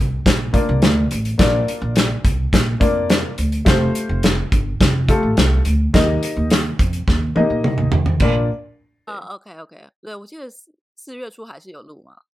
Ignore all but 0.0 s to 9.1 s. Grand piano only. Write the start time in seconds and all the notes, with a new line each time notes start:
0.53 A#3 D4 F4 D5
1.38 A#3 D4 F4 D5
2.80 A#3 D4 F4 D5
3.65 A3 F4 G4 C5
5.09 A3 F4 G4 A4
5.93 A#3 D#4 G4 D#5
7.35 A#3 D#4 G4 D#5
8.22 A#3 D4 F4 D5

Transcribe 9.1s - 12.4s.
啊，OK OK，对我记得四四月初还是有录嘛。